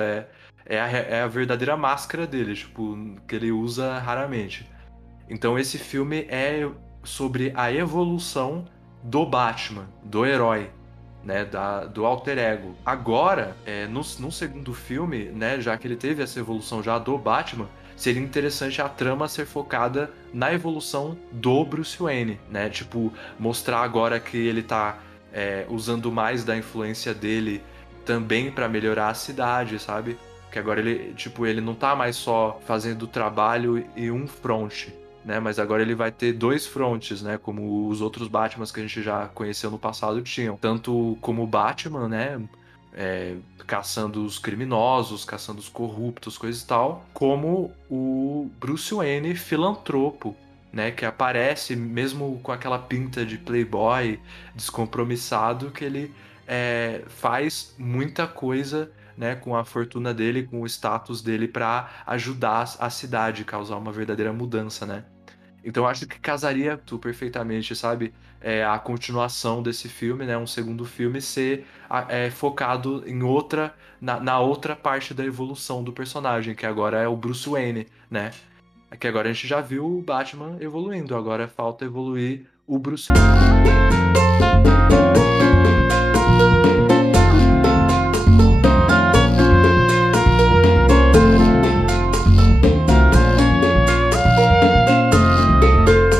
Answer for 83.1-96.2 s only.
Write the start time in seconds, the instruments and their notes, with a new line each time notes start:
83.15 upright bass F1, steel-string acoustic guitar C3 D#3 A3 C4 F4, trumpet D#4, cuban tres F4, high bongo, long guiro, maracas
83.35 trumpet F#4
83.40 steel-string acoustic guitar D#3 A3 C4 F4, maracas
83.52 trumpet A4
83.64 steel-string acoustic guitar D#3 A3 C4 F4, cuban tres A4, trumpet C5, high bongo, short guiro, maracas
83.90 upright bass F2, trumpet A#4, high bongo, short guiro, maracas
84.15 cuban tres C5, muted steel-string acoustic guitar stroke, high bongo, long guiro, maracas
84.19 trumpet A4
84.40 upright bass F1, trumpet F4, high bongo, maracas
84.53 upright bass F1
84.64 steel-string acoustic guitar D#3 A3 C4 F4, nylon-string guitar C4, trumpet D#4, cuban tres F5, low bongo, short guiro, maracas
84.90 upright bass F2, steel-string acoustic guitar D#3 A3 C4 F4, nylon-string guitar C#4, trumpet F4, cuban tres C#5, low bongo, short guiro, maracas
85.15 upright bass A#1, steel-string acoustic guitar F3 A#3 C#4 F4, nylon-string guitar A#4, trumpet C#5, high bongo, long guiro, maracas
85.40 steel-string acoustic guitar A#3 C#4 F4, cuban tres C#4, nylon-string guitar F4, trumpet C5, maracas
85.52 upright bass F2
85.64 steel-string acoustic guitar F3 A#3 C#4 F4, high bongo, short guiro, maracas
85.77 upright bass A#1
85.89 cuban tres F4, high bongo, short guiro, maracas
86.14 nylon-string guitar F4, trumpet A#4, muted steel-string acoustic guitar stroke, high bongo, long guiro, maracas
86.27 upright bass A#1
86.39 cuban tres A#4, high bongo, maracas
86.52 upright bass F2
86.64 steel-string acoustic guitar F3 A#3 C#4 F4, high bongo, low bongo, short guiro, maracas
86.77 upright bass A#2
86.89 steel-string acoustic guitar A#3 C#4 F4, nylon-string guitar F4, trumpet A4, cuban tres C5, high bongo, short guiro, maracas
87.14 upright bass F1, steel-string acoustic guitar C3 D#3 A3 C4 F4, cuban tres F4, nylon-string guitar F4, trumpet A4, high bongo, long guiro, maracas
87.32 nylon-string guitar D#4, trumpet F#4
87.39 steel-string acoustic guitar D#3 A3 C4 F4, nylon-string guitar C4, trumpet F4, maracas
87.52 upright bass C2
87.63 steel-string acoustic guitar D#3 A3 C4 F4, cuban tres A4, high bongo, short guiro, maracas
87.76 upright bass F1
87.89 cuban tres F4, high bongo, short guiro, maracas
88.13 muted steel-string acoustic guitar stroke, high bongo, long guiro, maracas
88.27 upright bass F1
88.39 cuban tres A4, high bongo, maracas
88.51 upright bass C2
88.63 steel-string acoustic guitar D#3 A3 C4 F4, nylon-string guitar C4, trumpet D#4, cuban tres C5, high bongo, low bongo, short guiro, maracas
88.76 upright bass F2
88.88 steel-string acoustic guitar D#3 A3 C4 F4, nylon-string guitar C#4, trumpet F4, cuban tres F5, short guiro, maracas
89.13 upright bass A#1, steel-string acoustic guitar F3 A#3 C#4 F4, nylon-string guitar A#4, trumpet C#5, high bongo, long guiro, maracas
89.38 steel-string acoustic guitar A#3 C#4 F4, cuban tres C#4, nylon-string guitar F4, trumpet C5, maracas
89.51 upright bass F2
89.63 steel-string acoustic guitar F3 A#3 C#4 F4, high bongo, short guiro, maracas
89.77 upright bass A#1
89.89 cuban tres F4, high bongo, short guiro, maracas
90.13 nylon-string guitar F4, trumpet A#4, muted steel-string acoustic guitar stroke, high bongo, long guiro, maracas
90.26 upright bass A#1
90.39 cuban tres A#4, high bongo, maracas
90.51 upright bass F2
90.63 steel-string acoustic guitar F3 A#3 C#4 F4, high bongo, low bongo, short guiro, maracas
90.76 upright bass C2
90.88 steel-string acoustic guitar A#3 C#4 F4, nylon-string guitar A#4, cuban tres C5, trumpet C#5, high bongo, short guiro, maracas
91.13 upright bass F1, steel-string acoustic guitar C3 D#3 A3 C4 F4, cuban tres F4, nylon-string guitar A4, trumpet C5, high bongo, long guiro, maracas
91.38 steel-string acoustic guitar D#3 A3 C4 F4, nylon-string guitar F4, trumpet A4, maracas
91.51 upright bass C2
91.63 steel-string acoustic guitar D#3 A3 C4 F4, cuban tres A4, high bongo, short guiro, maracas
91.76 upright bass F1
91.88 cuban tres F4, high bongo, short guiro, maracas
92.13 muted steel-string acoustic guitar stroke, high bongo, long guiro, maracas
92.26 upright bass F1
92.38 cuban tres A4, high bongo, maracas
92.51 upright bass C2
92.63 upright bass D#2, steel-string acoustic guitar D#3 A3 C4 F4, cuban tres C5, high bongo, low bongo, short guiro, maracas
92.88 upright bass C2, steel-string acoustic guitar D#3 A3 C4 F4, nylon-string guitar F#4, trumpet A#4, cuban tres F5, short guiro, maracas
93.12 upright bass A#1, steel-string acoustic guitar F3 A#3 C#4 F4, nylon-string guitar F4, trumpet C5, high bongo, long guiro, maracas
93.37 steel-string acoustic guitar A#3 C#4 F4, nylon-string guitar A#4, cuban tres C#5, trumpet C#5, maracas
93.50 upright bass F2
93.62 steel-string acoustic guitar F3 A#3 C#4 F4, high bongo, short guiro, maracas
93.75 upright bass A#1
93.87 cuban tres F4, high bongo, short guiro, maracas
94.12 nylon-string guitar C#5, trumpet F5, muted steel-string acoustic guitar stroke, high bongo, long guiro, maracas
94.25 upright bass A#1
94.37 cuban tres A#4, high bongo, maracas
94.50 upright bass F2
94.61 steel-string acoustic guitar F3 A#3 C#4 F4, high bongo, low bongo, short guiro, maracas
94.75 upright bass A#2
94.86 steel-string acoustic guitar A#3 C#4 F4, cuban tres C5, high bongo, short guiro, maracas
95.11 upright bass F1, steel-string acoustic guitar C3 D#3 A3 C4 F4, cuban tres F4, nylon-string guitar C5, trumpet D#5, high bongo, long guiro, maracas
95.37 steel-string acoustic guitar D#3 A3 C4 F4, maracas
95.49 upright bass C2
95.61 steel-string acoustic guitar D#3 A3 C4 F4, cuban tres A4, high bongo, short guiro, maracas
95.74 upright bass F1
95.86 cuban tres F4, nylon-string guitar A4, trumpet C5, high bongo, short guiro, maracas
96.11 muted steel-string acoustic guitar stroke, high bongo, long guiro, maracas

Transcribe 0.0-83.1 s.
É, é, a, é a verdadeira máscara dele, tipo, que ele usa raramente. Então, esse filme é sobre a evolução do Batman, do herói, né, da, do alter ego. Agora, é, no, no segundo filme, né, já que ele teve essa evolução já do Batman, seria interessante a trama ser focada na evolução do Bruce Wayne, né? Tipo, mostrar agora que ele tá é, usando mais da influência dele também para melhorar a cidade, sabe? Que agora ele, tipo, ele não tá mais só fazendo trabalho e um front, né? Mas agora ele vai ter dois frontes, né? Como os outros Batmans que a gente já conheceu no passado tinham. Tanto como o Batman, né? É, caçando os criminosos, caçando os corruptos, coisas e tal, como o Bruce Wayne filantropo, né, que aparece mesmo com aquela pinta de playboy descompromissado que ele é, faz muita coisa né, com a fortuna dele, com o status dele para ajudar a cidade, causar uma verdadeira mudança, né? Então eu acho que casaria tu perfeitamente, sabe? É, a continuação desse filme, né? Um segundo filme ser é, focado em outra. Na, na, outra parte da evolução do personagem, que agora é o Bruce Wayne, né? É que agora a gente já viu o Batman evoluindo, agora falta evoluir o Bruce